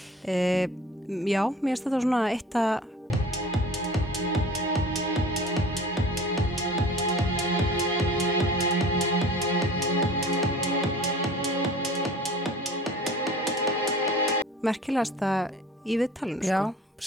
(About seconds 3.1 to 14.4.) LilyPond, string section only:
\new Staff \with { instrumentName = "String section" } { \time 4/4 \key f \minor \tempo 4 = 148 << { <f aes'>1~ | <f aes'>1~ | <f aes'>1~ | <f aes'>1~ |
<f aes'>1~ | <f aes'>1 | <ees aes'>1 | } \\ { ees'1~ | ees'1 | f'1~ | f'1 |
des'1~ | des'1 | c'1 | } >> }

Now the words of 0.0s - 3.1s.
E, já, mér finnst þetta svona eitt að